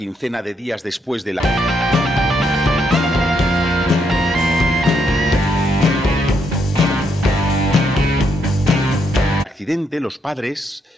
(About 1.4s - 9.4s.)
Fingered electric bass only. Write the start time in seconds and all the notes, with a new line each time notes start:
1.43 A#1
1.91 C2
2.40 D2
2.91 E2
3.39 F2
3.86 F2
4.35 E2
4.85 D2
5.32 G1
5.80 C2
6.05 C#2
6.28 G1
6.52 G1
6.77 C2
7.00 G1
7.25 G1
7.73 C2
7.97 C#2
8.20 G1
8.45 G1
8.68 C2
8.93 G1
9.15 G1